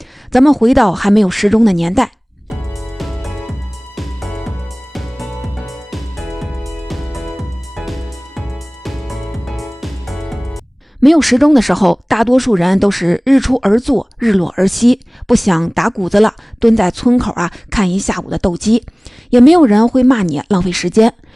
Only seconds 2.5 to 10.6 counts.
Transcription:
2.50 2.98 F#1 medium
2.50 2.97 E4 medium
2.50 2.97 G#4 medium
2.50 2.97 A4 medium
2.50 2.97 C#5 medium
2.50 2.97 F#5 medium
2.50 10.60 B5 medium
2.50 kick loud
2.50 closed hi-hat medium
2.64 closed hi-hat soft
2.76 open hi-hat loud
2.89 closed hi-hat soft
3.00 3.22 F#1 loud
3.00 3.21 E4 medium
3.00 3.21 G#4 medium
3.00 3.21 A4 medium
3.00 3.21 C#5 medium
3.00 3.21 E5 medium
3.00 kick loud
3.00 snare loud
3.00 closed hi-hat medium
3.13 closed hi-hat soft
3.24 3.39 F#1 medium
3.24 3.42 E4 medium
3.24 3.42 G#4 medium
3.24 3.42 A4 medium
3.24 3.42 C#5 medium
3.24 3.42 G#5 loud
3.24 open hi-hat loud
3.38 closed hi-hat soft
3.49 kick loud
3.49 closed hi-hat medium
3.62 closed hi-hat soft
3.73 open hi-hat loud
3.86 closed hi-hat soft
3.97 kick loud
3.97 snare loud
3.97 closed hi-hat medium
4.11 closed hi-hat soft
4.22 4.44 F#1 loud
4.22 4.39 E4 medium
4.22 4.39 G#4 medium
4.22 4.39 A4 medium
4.22 4.39 C#5 medium
4.22 4.39 F#5 loud
4.22 open hi-hat loud
4.35 closed hi-hat soft
4.46 4.61 B1 loud
4.46 4.63 D4 medium
4.46 4.63 A4 medium
4.46 4.63 B4 medium
4.46 4.63 C#5 medium
4.46 4.63 F#5 medium
4.46 kick loud
4.46 closed hi-hat medium
4.59 closed hi-hat soft
4.71 open hi-hat loud
4.84 closed hi-hat soft
4.95 5.17 B1 loud
4.95 5.16 D4 medium
4.95 5.16 A4 medium
4.95 5.16 B4 medium
4.95 5.16 C#5 medium
4.95 5.16 F#5 medium
4.95 kick loud
4.95 snare loud
4.95 closed hi-hat medium
5.08 closed hi-hat soft
5.19 5.54 B1 loud
5.19 5.54 D4 medium
5.19 5.54 A4 medium
5.19 5.54 B4 medium
5.19 5.54 C#5 medium
5.19 5.54 A5 medium
5.19 open hi-hat loud
5.33 closed hi-hat soft
5.44 kick loud
5.44 closed hi-hat medium
5.57 5.70 B1 loud
5.57 5.73 D4 medium
5.57 5.73 A4 medium
5.57 5.73 B4 medium
5.57 5.73 C#5 medium
5.57 5.73 F#5 loud
5.57 closed hi-hat soft
5.68 open hi-hat loud
5.81 closed hi-hat soft
5.93 kick loud
5.93 snare loud
5.93 closed hi-hat medium
6.06 closed hi-hat soft
6.17 6.39 E1 loud
6.17 6.39 E4 medium
6.17 6.39 G#4 medium
6.17 6.39 B4 medium
6.17 6.39 D5 medium
6.17 6.39 G#5 loud
6.17 open hi-hat loud
6.30 closed hi-hat soft
6.41 6.88 E1 loud
6.41 6.88 E4 medium
6.41 6.88 G#4 medium
6.41 6.88 B4 medium
6.41 6.88 D5 medium
6.41 6.88 G#5 medium
6.41 kick loud
6.41 closed hi-hat medium
6.55 closed hi-hat soft
6.66 open hi-hat loud
6.79 closed hi-hat soft
6.90 7.12 E1 loud
6.90 7.11 E4 medium
6.90 7.11 G#4 medium
6.90 7.11 B4 medium
6.90 7.11 D5 medium
6.90 7.11 F#5 medium
6.90 kick loud
6.90 snare loud
6.90 closed hi-hat medium
7.03 closed hi-hat soft
7.15 7.30 E1 loud
7.15 7.32 E4 medium
7.15 7.32 G#4 medium
7.15 7.32 B4 medium
7.15 7.32 D5 medium
7.15 7.32 B5 medium
7.15 open hi-hat loud
7.28 closed hi-hat soft
7.39 kick loud
7.39 closed hi-hat medium
7.52 closed hi-hat soft
7.63 open hi-hat medium
7.77 8.01 E1 loud
7.77 8.03 E4 medium
7.77 8.03 G#4 medium
7.77 8.03 B4 medium
7.77 8.03 D5 medium
7.77 8.03 G#5 medium
7.77 closed hi-hat soft
7.88 kick loud
7.88 snare loud
7.88 closed hi-hat medium
8.01 closed hi-hat soft
8.12 open hi-hat loud
8.25 closed hi-hat soft
8.37 8.51 A1 loud
8.37 8.54 E4 medium
8.37 8.54 G#4 medium
8.37 8.54 A4 medium
8.37 8.54 C#5 medium
8.37 8.54 G#5 medium
8.37 kick loud
8.37 closed hi-hat medium
8.50 closed hi-hat soft
8.61 open hi-hat loud
8.74 closed hi-hat soft
8.85 9.08 A1 loud
8.85 9.06 E4 medium
8.85 9.06 G#4 medium
8.85 9.06 A4 medium
8.85 9.06 C#5 medium
8.85 9.06 G#5 medium
8.85 kick loud
8.85 snare loud
8.85 closed hi-hat medium
8.98 closed hi-hat soft
9.10 9.45 A1 loud
9.10 9.44 E4 medium
9.10 9.44 G#4 medium
9.10 9.44 A4 medium
9.10 9.44 C#5 medium
9.10 9.44 B5 medium
9.10 open hi-hat loud
9.23 closed hi-hat soft
9.34 kick loud
9.34 closed hi-hat medium
9.47 9.61 A1 loud
9.47 9.63 E4 loud
9.47 9.63 G#4 medium
9.47 9.63 A4 medium
9.47 9.63 C#5 medium
9.47 9.63 G#5 loud
9.47 closed hi-hat soft
9.59 open hi-hat loud
9.72 closed hi-hat soft
9.83 kick loud
9.83 snare loud
9.83 closed hi-hat medium
9.96 closed hi-hat soft
10.07 10.29 F#1 loud
10.07 10.29 E4 medium
10.07 10.29 G#4 medium
10.07 10.29 A4 medium
10.07 10.29 C#5 medium
10.07 10.29 F#5 loud
10.07 open hi-hat loud
10.20 closed hi-hat soft
10.32 10.60 F#1 medium
10.32 10.60 E4 medium
10.32 10.60 G#4 medium
10.32 10.60 A4 medium
10.32 10.60 C#5 medium
10.32 10.60 F#5 medium
10.32 kick loud
10.32 closed hi-hat medium
10.45 closed hi-hat soft
10.56 open hi-hat loud

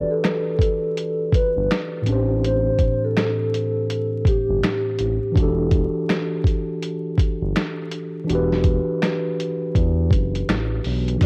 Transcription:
0.00 2.00 E3 medium
0.00 2.01 D4 medium
0.00 2.02 F#4 medium
0.00 2.04 G4 medium
0.00 2.05 A4 medium
0.00 2.08 B4 medium
0.00 2.08 D5 medium
0.11 1.30 A4 medium
0.24 finger snap medium
0.24 snare loud
0.24 closed hi-hat medium
0.59 kick medium
0.59 closed hi-hat medium
0.97 closed hi-hat medium
1.32 1.67 B4 medium
1.32 kick loud
1.32 closed hi-hat medium
1.56 1.68 G1 loud
1.71 finger snap medium
1.71 snare loud
1.71 closed hi-hat medium
2.02 4.93 A2 medium
2.02 4.94 E3 medium
2.06 2.71 A1 medium
2.06 4.95 C4 medium
2.06 4.96 D4 medium
2.06 closed hi-hat medium
2.10 4.97 G4 medium
2.10 4.98 C5 medium
2.44 3.00 C5 loud
2.44 closed hi-hat medium
2.79 kick medium
2.79 closed hi-hat medium
3.04 4.23 A4 medium
3.17 finger snap medium
3.17 snare loud
3.17 closed hi-hat medium
3.54 closed hi-hat medium
3.90 closed hi-hat medium
4.25 5.33 G4 medium
4.25 kick loud
4.25 closed hi-hat medium
4.49 4.61 G1 medium
4.63 finger snap medium
4.63 snare loud
4.63 closed hi-hat medium
4.99 5.19 A1 medium
4.99 closed hi-hat medium
5.32 8.22 E3 medium
5.32 8.24 D4 medium
5.32 kick loud
5.36 5.87 E1 loud
5.36 8.25 F#4 medium
5.36 8.26 G4 medium
5.36 closed hi-hat medium
5.42 8.28 A4 medium
5.71 kick medium
5.71 closed hi-hat medium
6.09 finger snap medium
6.09 snare loud
6.09 closed hi-hat medium
6.44 kick loud
6.44 closed hi-hat medium
6.83 closed hi-hat medium
7.18 kick loud
7.18 closed hi-hat medium
7.42 7.54 G1 medium
7.56 finger snap medium
7.56 snare loud
7.56 closed hi-hat medium
7.91 closed hi-hat medium
8.24 11.15 E3 medium
8.24 11.16 D4 medium
8.29 8.80 E1 loud
8.29 11.18 F#4 medium
8.29 11.19 G4 medium
8.29 closed hi-hat medium
8.35 11.20 B4 medium
8.52 snare soft
8.64 kick medium
8.64 closed hi-hat medium
9.02 finger snap medium
9.02 snare medium
9.02 closed hi-hat medium
9.40 closed hi-hat medium
9.75 10.13 E2 loud
9.75 kick loud
9.75 closed hi-hat medium
10.11 10.43 F#1 medium
10.11 kick loud
10.11 closed hi-hat medium
10.35 closed hi-hat medium
10.49 10.80 A1 medium
10.49 finger snap medium
10.49 snare loud
10.49 closed hi-hat medium
10.84 11.17 B1 medium
10.84 open hi-hat soft
11.08 closed hi-hat soft
11.16 11.26 E3 medium
11.16 11.26 D4 medium
11.21 11.26 E1 medium
11.21 11.26 F#4 medium
11.21 kick loud
11.21 closed hi-hat medium
11.21 crash medium

